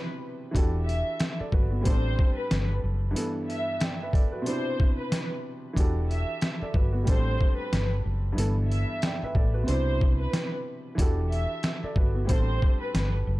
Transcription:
Already playing: B2 C3 D4 E4
0.51 E1 E3 D4 F#4, kick
0.56 G4 A4, closed hi-hat
0.86 E5, closed hi-hat
1.20 snare, closed hi-hat
1.40 A4 D5, muted fingered electric bass stroke
1.52 G1 F#4 B4, kick
1.71 B3 F#4
1.81 A2 G3 B3 C5
1.85 A1 D4 A4, kick, closed hi-hat
1.91 C4
2.19 kick
2.37 B4
2.51 G1, snare, closed hi-hat
2.84 F#1
3.11 G2 E3
3.15 B3 A4, closed hi-hat
3.50 E5, closed hi-hat
3.80 D5 G5, snare, closed hi-hat
4.02 B4 E5
4.13 A4 D5, kick, closed hi-hat
4.32 F#4 B4
4.42 B2 C3 C5
4.46 D4 E4, closed hi-hat
4.80 kick
4.99 B4
5.12 snare, closed hi-hat
5.73 E1 E3 D4 F#4, kick
5.77 G4 A4, closed hi-hat
6.10 E5, closed hi-hat
6.41 snare, closed hi-hat
6.62 A4 D5, muted fingered electric bass stroke
6.74 G1 F#4 B4, kick
6.93 B3 F#4
7.03 A2 G3 B3
7.07 A1 D4 A4 C5, kick, closed hi-hat
7.13 C4
7.41 kick
7.58 B4
7.73 G1, snare, closed hi-hat
8.05 F#1
8.32 G2 E3
8.37 G1 B3 A4, closed hi-hat
8.68 E5, closed hi-hat
9.02 D5 G5, snare, closed hi-hat
9.23 B4 E5, muted fingered electric bass stroke
9.35 A1 A4 D5, kick
9.54 F#4 B4
9.63 B2 C3
9.68 C2 D4 E4 C5, closed hi-hat
10.01 kick
10.20 B4
10.33 snare, closed hi-hat
10.95 E1 E3 D4 F#4, kick, closed hi-hat
11.00 G4 A4
11.30 E5, closed hi-hat
11.63 snare, closed hi-hat
11.83 A4 D5, muted fingered electric bass stroke
11.96 G1 F#4 B4, kick
12.15 B3 F#4
12.25 A2 G3 B3 C5
12.29 A1 D4 A4, kick, closed hi-hat
12.35 C4
12.62 kick
12.81 B4
12.94 G1, snare, closed hi-hat
13.27 F#1

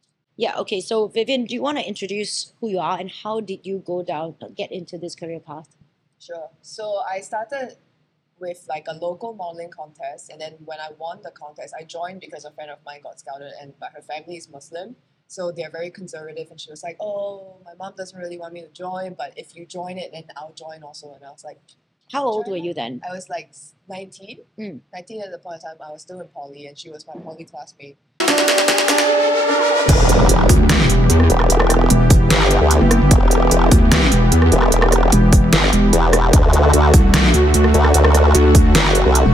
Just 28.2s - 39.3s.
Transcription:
Already playing: D2 B2 F#3, riser
28.28 D4, kick, snare, closed hi-hat
28.38 snare
28.48 snare, closed hi-hat
28.58 snare
28.68 kick, snare, closed hi-hat
28.78 snare
28.88 D4, snare, open hi-hat
28.98 snare
29.49 D4
29.59 high tom
29.69 mid tom
29.79 mid tom
29.89 E1 E3 B3 G4, kick, closed hi-hat, crash, impact
30.09 closed hi-hat
30.29 E1, closed hi-hat
30.49 D2, kick, open hi-hat
30.69 snare, closed hi-hat
30.90 E1, closed hi-hat
31.10 E2, closed hi-hat
31.20 cross-stick
31.30 E1, closed hi-hat
31.40 cross-stick
31.50 E1, closed hi-hat
31.60 cross-stick
31.70 cross-stick, closed hi-hat
31.90 E1, closed hi-hat
32.10 kick, open hi-hat
32.30 G1, snare, closed hi-hat
32.51 closed hi-hat
32.61 D2
32.71 closed hi-hat
32.81 F#1
32.91 cross-stick, closed hi-hat
33.01 G1
33.11 E1, kick, closed hi-hat
33.31 closed hi-hat
33.51 E1, closed hi-hat
33.71 D2, kick, open hi-hat
33.92 snare, closed hi-hat
34.12 E1, closed hi-hat
34.32 E2, closed hi-hat
34.42 cross-stick
34.52 E1, closed hi-hat
34.62 cross-stick
34.72 E1, closed hi-hat
34.82 cross-stick
34.92 cross-stick, closed hi-hat
35.12 E1, closed hi-hat
35.33 kick, open hi-hat
35.53 G1, snare, closed hi-hat
35.73 E1, closed hi-hat
35.93 E1, closed hi-hat
36.13 cross-stick, closed hi-hat
36.33 D2 D3 A3 F#4, kick, closed hi-hat
36.53 closed hi-hat
36.73 D2, closed hi-hat
36.94 C2, kick, open hi-hat
37.14 snare, closed hi-hat
37.34 D2, closed hi-hat
37.54 D2, closed hi-hat
37.64 cross-stick
37.74 D2, closed hi-hat
37.84 cross-stick
37.94 D2, closed hi-hat
38.04 cross-stick
38.14 cross-stick, closed hi-hat
38.35 D2, closed hi-hat
38.55 kick, open hi-hat
38.75 F#1, snare, closed hi-hat
38.95 closed hi-hat
39.05 C2
39.15 closed hi-hat
39.25 E1

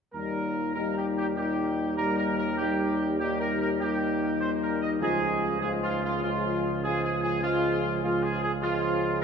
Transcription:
0.14 D#2 A#2 G3 D#4 A#4
0.75 A#2 G3 D#4 A#4
0.98 G4
1.18 G4
1.36 A#2 G3 D#4 G4
1.97 A#2 G3 D#4 A#4
2.18 A#4
2.38 A#4
2.57 A#2 G3 D#4 G4
3.19 A#2 G3 D#4 G4
3.40 A#4
3.61 A#4
3.80 A#2 G3 D#4 G4
4.41 A#2 C5
4.62 A#4
4.82 D#5
5.01 C#2 C#3 F3 G#3 F4 G#4
5.61 C#3 F3 G#3 F4 G#4
5.83 F4
6.05 F4
6.22 C#3 F3 G#3 F4
6.83 C#3 F3 G#3 F4 G#4
7.04 G#4
7.23 G#4
7.42 C#3 F3 G#3 F4
8.03 C#3 F3 G#3 F4
8.24 G#4
8.43 G#4
8.62 C#3 F3 G#3 F4

